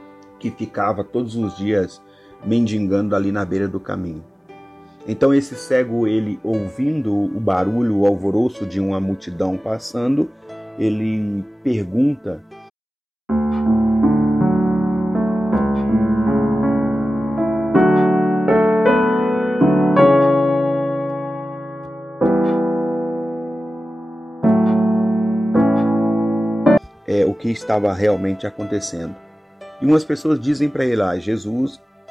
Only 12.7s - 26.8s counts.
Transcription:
13.29 15.48 D2 soft
13.66 15.11 A2 soft
14.03 15.48 D3 soft
14.41 15.49 F#3 soft
15.15 15.51 A3 soft
15.52 17.71 C#2 soft
15.89 17.34 A2 soft
16.27 17.71 C#3 soft
16.63 17.71 C#4 soft
17.38 17.74 E4 soft
17.74 18.82 D3 soft
17.74 18.46 F#3 soft
17.74 18.49 A3 soft
17.74 18.51 F#4 medium
18.48 18.84 A3 soft
18.48 18.87 A4 medium
18.86 19.57 B3 soft
18.86 19.56 B4 medium
19.61 19.94 D3 soft
19.61 19.94 F#3 soft
19.61 19.95 A3 soft
19.96 21.05 C#3 soft
19.96 21.05 E3 soft
19.96 21.80 C#4 medium
19.96 21.79 C#5 medium
22.21 24.40 E3 soft
22.21 24.40 G3 soft
22.21 24.40 B3 soft
24.43 25.51 A2 soft
24.43 25.51 F#3 soft
24.43 25.51 A3 soft
25.54 26.62 A2 soft
25.54 26.62 E3 soft
25.54 26.63 C#4 soft
26.66 26.78 D3 soft
26.66 26.78 F#3 soft
26.66 26.78 A3 soft
26.66 26.78 D4 soft
26.66 26.78 D5 medium

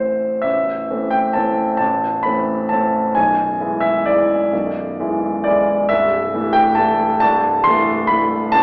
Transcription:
0.00 0.44 A1 soft
0.00 0.41 E3 soft
0.00 0.41 A3 soft
0.00 0.41 C4 soft
0.00 0.44 C5 soft
0.42 0.89 A0 soft
0.42 0.89 A1 soft
0.42 1.12 E5 medium
0.90 1.33 E3 soft
0.90 1.33 A3 soft
0.90 1.33 C4 soft
1.11 1.35 G5 medium
1.33 1.77 E3 soft
1.33 1.77 A3 soft
1.33 1.77 C4 soft
1.33 1.76 A5 medium
1.77 2.23 A0 soft
1.77 2.23 A1 soft
1.77 2.23 A5 medium
2.23 2.67 E3 soft
2.23 2.67 A3 soft
2.23 2.67 C4 soft
2.23 2.69 B5 medium
2.69 3.12 E3 soft
2.69 3.12 A3 soft
2.69 3.12 C4 soft
2.69 3.15 A5 medium
3.15 3.59 B0 soft
3.15 3.59 B1 soft
3.15 3.83 G#5 medium
3.60 4.02 E3 soft
3.60 4.02 G#3 soft
3.60 4.03 E4 soft
3.81 4.05 E5 medium
4.06 4.49 E3 soft
4.06 4.49 G#3 soft
4.06 4.49 E4 soft
4.06 5.42 D5 medium
4.53 4.97 B0 soft
4.53 4.97 B1 soft
5.00 5.41 E3 soft
5.00 5.42 G#3 soft
5.00 5.42 E4 soft
5.44 5.86 E3 soft
5.44 5.87 G#3 soft
5.44 5.87 E4 soft
5.44 5.89 D5 medium
5.89 6.32 C1 soft
5.89 6.32 C2 medium
5.89 6.54 E5 medium
6.34 6.73 E3 soft
6.34 6.73 A3 soft
6.34 6.73 E4 soft
6.53 6.76 G5 medium
6.75 7.17 E3 soft
6.75 7.17 A3 soft
6.75 7.18 E4 soft
6.75 7.19 A5 medium
7.20 7.64 C1 soft
7.20 7.64 C2 medium
7.20 7.64 A5 medium
7.64 8.06 E3 soft
7.64 8.06 A3 soft
7.64 8.06 E4 soft
7.64 8.09 C6 medium
8.07 8.49 E3 soft
8.07 8.49 A3 soft
8.07 8.49 E4 soft
8.07 8.52 B5 medium
8.52 8.63 A0 medium
8.52 8.63 A1 medium
8.52 8.63 A5 medium

